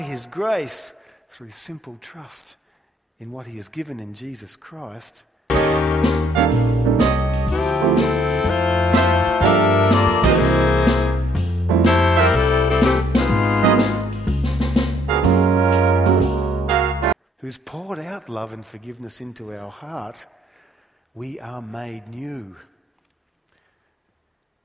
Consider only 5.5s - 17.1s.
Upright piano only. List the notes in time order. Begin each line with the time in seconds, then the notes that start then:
6.36 G3 A#3 C#4 D#4 A4
6.85 G3 A#3 C#4 D#4 A4
7.81 F3 A3 C4 E4 G4
9.42 F3 G3 A#3 D4 G4
10.24 E3 G#3 A#3 C4 F#4
11.69 F3 G3 A3 C4 E4
13.63 F#3 G#3 A#3 B3 D#4
15.23 F#3 G#3 A#3 C#4 F4
16.05 F#3 G#3 A#3 C#4 F#4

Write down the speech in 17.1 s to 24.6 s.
who's poured out love and forgiveness into our heart, we are made new.